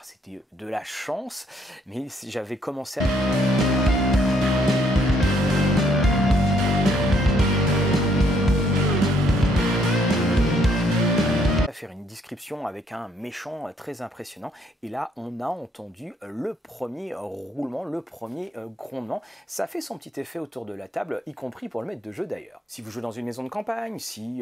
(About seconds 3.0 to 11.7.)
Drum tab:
HH |o-o-o-o-o-o-o-o-|o-o-o-o-o-o-o-o-|o-o-o-o-o-o-o-o-|o-o-o-o-o-o-o-o-|
SD |----o----o--o--o|----o----o--o--o|----o-------o--o|----o-------o---|
BD |o-----o-o-----oo|o-----o-o-----oo|o-----o-o-----oo|o-----o-o-----oo|